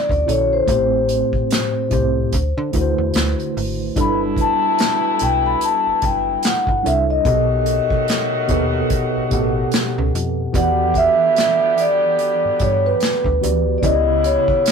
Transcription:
Already playing: D5
0.09 D2, kick, closed hi-hat
0.26 A#1 D3 C#4 E4 F#4 A4 C#5, closed hi-hat
0.53 C5
0.66 A1 A2 A3 B3 G4 C5, kick, closed hi-hat
0.74 C4
1.09 closed hi-hat
1.33 kick
1.51 snare, clap, closed hi-hat
1.90 C2 A2 A3 C4 G4 C5, kick, closed hi-hat
2.32 D2, kick, closed hi-hat
2.58 D3
2.72 D2 D3 A3 E4 F#4 B4, kick, closed hi-hat
2.81 C5
2.98 E2
3.14 D2, snare, clap, closed hi-hat
3.40 closed hi-hat
3.57 G#1, open hi-hat
3.96 G1 B2 E3 G3 A3 D4 E4 A4 B4, kick, closed hi-hat
4.01 B5
4.37 kick, closed hi-hat
4.41 A5
4.79 snare, clap, closed hi-hat
5.19 B1, closed hi-hat
5.23 G5
5.46 B5
5.61 A5, closed hi-hat
5.87 F#1
6.02 F#1 G5, kick, closed hi-hat
6.43 F#5, snare, clap, closed hi-hat
6.67 G1, kick
6.83 C2 G3 D4 E4 A4 C#5 E5, closed hi-hat
7.10 D#5
7.25 B1 B2 D#3 F#3 A3 B3 F#4 G4 A4 D#5, kick, closed hi-hat
7.66 closed hi-hat
7.90 kick
8.08 snare, clap, closed hi-hat
8.48 D#2 B2 B3 G4 A4 B4, kick, closed hi-hat
8.90 kick, closed hi-hat
9.16 A1
9.30 A1 B2 B3 G4 A4 F#5, kick, closed hi-hat
9.72 snare, clap, closed hi-hat
9.98 C#2
10.15 F2, closed hi-hat
10.53 E2 D3 E3 G3 B3 F#4 G4 D5 F#5, kick, closed hi-hat
10.94 E5, kick, closed hi-hat
11.36 snare, clap, closed hi-hat
11.78 D5, closed hi-hat
12.19 closed hi-hat
12.45 G2
12.59 G2 C#5, kick, closed hi-hat
12.86 B4
13.00 snare, clap, closed hi-hat
13.25 D2, kick
13.41 D2 E3 B3 F#4 G4 D5, closed hi-hat
13.78 C#3 D5
13.82 C#2 C#3 E3 B3 E4 G4 C#5 D#5, kick, closed hi-hat
14.24 C#5, closed hi-hat
14.48 kick
14.66 snare, closed hi-hat

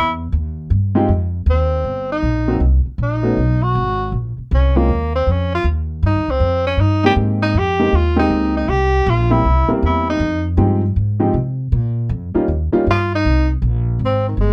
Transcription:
Already playing: E2 E4
0.32 D#2
0.70 G2
0.95 G#3 C4 D#4 F4 G4
1.08 F2
1.46 D#2 C4
1.84 G1
2.12 D#4
2.23 A#1
2.48 F#3 A#3 C4 D#4 F#4
2.60 C2
2.86 muted upright bass stroke
2.98 A#1
3.03 D#4
3.23 A3 B3 C#4 D#4 F#4
3.37 B1
3.63 F#4
3.75 G#1
4.12 A#1
4.38 muted upright bass stroke
4.51 C2 C#4
4.76 G#3 A#3 C4 C#4 F4
4.88 D#2
5.15 C4
5.27 F2
5.31 C#4
5.55 F4
5.64 D#2
6.03 G2 D#4
6.15 D#2
6.28 C#2 C4
6.40 F2
6.67 C#4
6.77 G2 D#4
7.04 G#3 A#3 C4 D#4 G4
7.16 G#2
7.42 D#4
7.54 F2
7.58 G4
7.79 G#3 A#3 C4 D#4 G4
7.93 D#2 F4
8.16 G#3 A#3 C4 D#4 G4
8.30 C#2
8.57 D#4
8.68 C2 G4
9.06 A#1 F4
9.30 G3 A#3 C4 E4 G4
9.45 C2
9.68 G3 A#3 C4 E4 A#4, muted upright bass stroke
9.82 E2 E4
10.10 D#4
10.19 F2
10.57 G2 F3 G#3 C4 D#4 G4
10.96 G#2
11.20 F3 G#3 C4 D#4 G4
11.34 C3
11.72 A#2
12.09 F2
12.34 G3 A#3 C#4 D#4 F4, muted upright bass stroke
12.48 D#2
12.72 G3 A#3 C#4 D#4 F4, muted upright bass stroke
12.87 G2 F4
13.15 D#4
13.25 C2
13.62 A#1
13.99 G#1
14.05 C4
14.29 D#3
14.37 G1 G#3

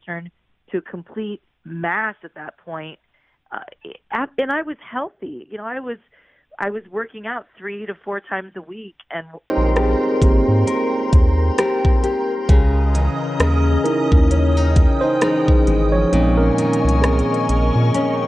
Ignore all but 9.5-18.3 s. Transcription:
Already playing: G#3 C4 D#4 F4 G4 A#4 B4 C5 C#5 D#5 G5 A#5 C6
9.57 A#1
9.76 C4 G4 G#4, cross-stick, closed hi-hat
10.21 G#1 A#3 C4 G4, kick, closed hi-hat
10.48 G#2
10.67 A#4, closed hi-hat
11.13 D#2, kick, closed hi-hat
11.58 C4 G4 A#4, cross-stick, closed hi-hat
11.85 kick
12.03 G4, closed hi-hat
12.49 C#2 C#3 C#4 D#5 D#6, kick, closed hi-hat
12.94 E3, closed hi-hat
13.39 D#2 G#3, cross-stick, closed hi-hat
13.84 C#4 D#4 E4 A#4, closed hi-hat
14.12 D#2, kick
14.31 C#4 G5, closed hi-hat
14.57 D#4
14.76 kick, closed hi-hat
15.01 D#4 C5
15.22 E3 G#3 D#4, cross-stick, closed hi-hat
15.48 kick
15.67 G#1 G#3, closed hi-hat
15.92 F3 C#5
16.12 A#1 A#2 G#3 C4 C#4 D#4 A#4 D#5 G#5 C#6, closed hi-hat
16.37 C#4 A#4
16.58 D#3, closed hi-hat
16.73 closed hi-hat
16.84 C2
16.89 closed hi-hat
17.02 G#3 C4 G#4, cross-stick, closed hi-hat
17.19 closed hi-hat
17.34 closed hi-hat
17.49 A#1, closed hi-hat
17.76 A#2
17.95 C#4 G5, closed hi-hat

